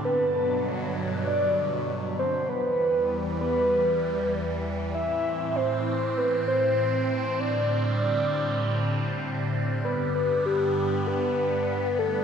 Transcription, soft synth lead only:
X:1
M:4/4
L:1/8
Q:1/4=98
K:G
V:1 name="Soft synth lead"
B B2 z d2 z c | B3 B4 z | e2 c2 B c3 | d2 d3 z3 |
B B G2 B3 A |]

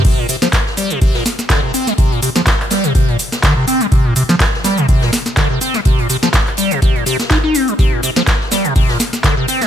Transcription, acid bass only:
X:1
M:4/4
L:1/16
Q:"Swing 16ths" 1/4=124
K:Gdor
V:1 name="Acid bass" clef=bass
z B,, C, F, z2 G, C, C, B,, z2 D, C, C G, | C, B,, C, F, z2 G, C, C, B,, z2 D, C, C G, | C, B,, C, F, z2 G, C, C, B,, z2 D, C, C G, | C, B,, C, F, z2 G, C, C, B,, C, z _E E C G, |
C, B,, C, F, z2 G, C, C, B,, z2 D, C, C G, |]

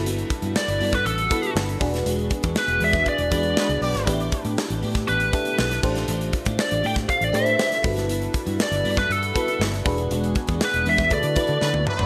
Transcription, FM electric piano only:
X:1
M:4/4
L:1/8
Q:1/4=119
K:Glyd
V:1 name="FM electric piano"
[EFAB]2 z3 [EFAB]2 [DF^GB]- | [DF^GB]2 z3 [DFGB]2 z | [DEGB]3 z2 [DEGA]2 [DGA=c]- | [DGA=c]2 z3 [DGABc]2 [EFAB]- |
[EFAB]2 z3 [EFAB]2 [DF^GB]- | [DF^GB]2 z2 [EFAB] [EFAB]2 z |]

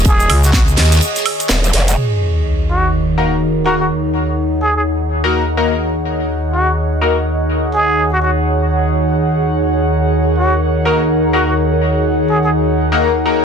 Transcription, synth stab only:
X:1
M:4/4
L:1/16
Q:"Swing 16ths" 1/4=125
K:Ebm
V:1 name="Synth stab"
z16 | z8 z2 [B,EGB] z3 [B,EGB] z | z8 z3 [B,EGB]2 z [B,EGB] z | z8 z2 [B,EGB] z4 z |
z16 | z8 z2 [B,EGB] z3 [B,EGB] z | z8 z3 [B,EGB]2 z [B,EGB] z |]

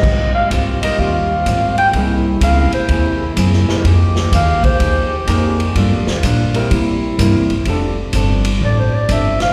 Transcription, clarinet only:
X:1
M:4/4
L:1/8
Q:"Swing" 1/4=126
K:Fm
V:1 name="Clarinet"
e f z e f3 g | z2 f c3 z2 | z2 f c3 z2 | z8 |
z4 (3=d c d =e f |]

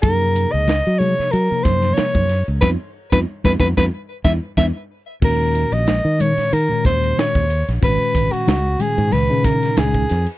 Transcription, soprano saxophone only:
X:1
M:4/4
L:1/16
Q:"Swing 16ths" 1/4=92
K:Ebdor
V:1 name="Soprano saxophone"
B3 e3 d2 B2 c2 d3 z | =B z2 B z B B B z2 =e z e z3 | B3 e3 d2 B2 c2 d3 z | _c3 G3 A2 c2 B2 A3 z |]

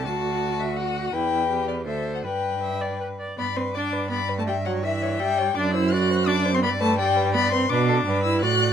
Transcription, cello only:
X:1
M:3/4
L:1/8
Q:1/4=166
K:G
V:1 name="Cello" clef=bass
D,,6 | E,,4 D,,2 | G,,4- G,, z | G,,6- |
G,,6 | F,,6 | G,,6 | [K:Bm] B,,2 G,,2 A,,2 |]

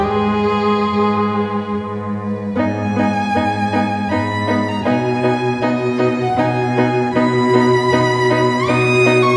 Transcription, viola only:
X:1
M:3/4
L:1/8
Q:1/4=78
K:G#m
V:1 name="Viola"
G,4- G, z | B, B, B, B, B, B, | B, B, B, B, B, B, | B, B, B, B, B, B, |]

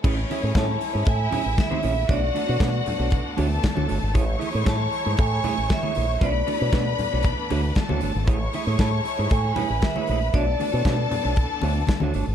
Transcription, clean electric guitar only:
X:1
M:4/4
L:1/16
Q:1/4=116
K:A
V:1 name="Clean electric guitar"
[CEGc] z [CEGe] [CEGc] [CEGc] z2 [CEGc] z2 [CEGc] z2 [CEGc] [CEGc] z | [A,DFc] z [A,DFd] [A,DFc] [A,DFc] z2 [A,DFc] z2 [A,DFc] z2 [A,DFc] [A,DFc] z | [A,EGc] z [A,EGe] [A,EGc] [A,EGc] z2 [A,EGc] z2 [A,EGc] z2 [A,EGc] [A,EGc] z | [A,DFc]2 [A,DFd] [A,DFc] [A,DFc] z2 [A,DFc] z2 [A,DFc] z2 [A,DFc] [A,DFc] z |
[A,EGc] z [A,EGe] [A,EGc] [A,EGc] z2 [A,EGc] z2 [A,EGc] z2 [A,EGc] [A,EGc] z | [A,DFc] z [A,DFd] [A,DFc] [A,DFc] z2 [A,DFc] z2 [A,DFc] z2 [A,DFc] [A,DFc] z |]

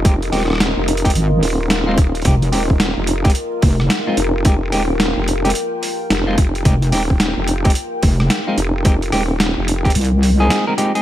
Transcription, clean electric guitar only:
X:1
M:4/4
L:1/16
Q:"Swing 16ths" 1/4=109
K:Fm
V:1 name="Clean electric guitar"
[A,CEG] z [A,CEG] z4 [A,CEG] z4 z [A,CEF] z2 | [A,CEG] z [A,CEG] z4 [A,CEG] z4 z [A,CEF] z2 | [A,CEG] z [A,CEG] z4 [A,CEG] z4 z [A,CEF] z2 | [A,CEG] z [A,CEG] z4 [A,CEG] z4 z [A,CEF] z2 |
[A,CEG] z [A,CEG] z4 [A,CEG] z3 [A,CEA]2 [A,CEB] [A,CEG] [A,CEA] |]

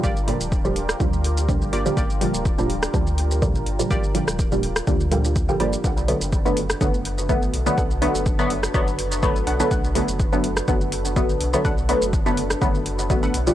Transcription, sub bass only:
X:1
M:4/4
L:1/16
Q:"Swing 16ths" 1/4=124
K:Bm
V:1 name="Sub bass" clef=bass
G,,,2 z D,,,4 z D,,4- D,, =F,,, G,,, z | G,,,2 z D,,,4 z D,,4- D,, =F,,, G,,, z | G,,,2 z D,,,4 z D,,4- D,, =F,,, G,,, z | B,,,2 z F,,,4 z F,,,4- F,,, A,,, B,,, z |
B,,,2 z F,,,4 z F,,,4- F,,, A,,, B,,, z | B,,,2 z F,,,4 z F,,,4- F,,, A,,, B,,, z | B,,,2 z F,,,4 z F,,,4- F,,, A,,, B,,, z |]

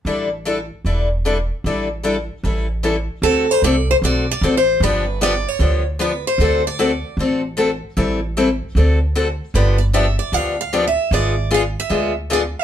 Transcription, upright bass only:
X:1
M:4/4
L:1/8
Q:"Swing" 1/4=152
K:Amix
V:1 name="Upright bass" clef=bass
A,,,4 E,,,4 | A,,,4 A,,,4 | D,,2 =C,,2 B,,,2 A,,,2 | G,,,4 D,,4 |
D,,4 A,,,4 | A,,,4 D,,4 | G,,,4 D,,4 | ^G,,,4 D,,4 |]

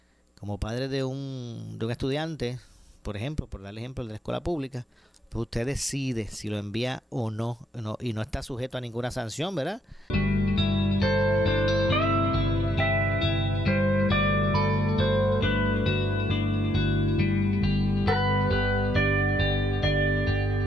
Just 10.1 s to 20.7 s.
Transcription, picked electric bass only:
X:1
M:4/4
L:1/8
Q:1/4=68
K:G
V:1 name="Picked electric bass" clef=bass
G,,, G,,, G,,, G,,, G,,, G,,, G,,, G,,, | G,,, G,,, G,,, G,,, G,,, G,,, G,,, G,,, | G,,, G,,, G,,, G,,, G,,, G,,, G,,, G,,, |]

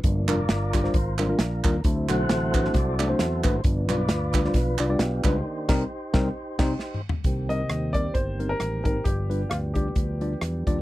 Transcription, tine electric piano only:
X:1
M:4/4
L:1/16
Q:"Swing" 1/4=133
K:Cm
V:1 name="Tine electric piano"
z2 [G,DFB] z3 [G,DFG] [G,DFc] z2 [G,DFB] [G,DFB] z2 [G,DFB] z | z2 [=A,D^Fc] z3 [A,DF=B] [A,DFc] z2 [A,DFd] [A,DFc] z2 [A,DFB] z | z2 [G,DF=B] z3 [G,DFB] [G,DFd] z2 [G,DFd] [G,DFd] z2 [G,DFB] z | z2 [G,CEB]2 z2 [G,CEB]2 z2 [G,CEc]2 z4 |
z2 [G,CEB] z3 [G,CEB] z3 [G,CEB] z3 [G,CEB] z | z2 [G,DF=B] z3 [G,DFd] z3 [G,DFd] z3 [G,DFd] z |]
V:2 name="Tine electric piano" clef=bass
G,,6 z8 z2 | D,6 z8 z2 | G,,6 z8 z2 | z16 |
C,6 z8 z2 | G,,6 z8 z2 |]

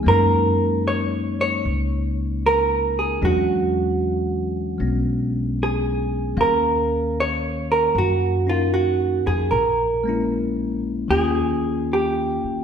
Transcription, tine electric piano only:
X:1
M:4/4
L:1/8
Q:"Swing" 1/4=76
K:Ebm
V:1 name="Tine electric piano"
[A,B,DE]8 | [^F,^G,^C=D]4 [G,=B,C]4 | [E,B,Df]4- [E,B,Df] [DEB]3 | z [A,B,D_F]3 [E,B,D=F]4 |]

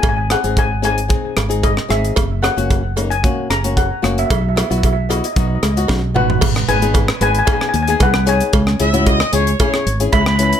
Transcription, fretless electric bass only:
X:1
M:4/4
L:1/16
Q:1/4=113
K:G#phr
V:1 name="Fretless electric bass" clef=bass
G,,,3 G,,,6- G,,, G,,,4 G,,,2 | F,,,3 F,,,6- F,,, F,,,4 F,,,2 | B,,,3 B,,,4- B,,, B,,,2 C,,2 B,,,2 A,,,2 | G,,,2 G,,,4 G,,,2 z2 D,,2 =C,,4 |
C,,2 C,,4 C,,2 z2 G,,,2 C,,4 |]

